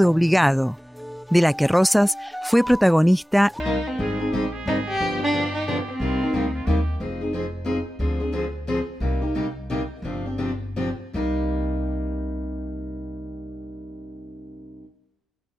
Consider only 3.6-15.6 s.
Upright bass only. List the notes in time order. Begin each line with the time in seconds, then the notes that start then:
Already playing: C2
3.99 G#1
4.33 A#1
4.66 G#1
5.00 G1
6.00 C2
6.33 D2
6.67 D#2
7.00 F1
7.99 D2
9.00 C2
10.02 G1
11.14 C2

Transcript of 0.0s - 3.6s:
obligado, de la que Rosas fue protagonista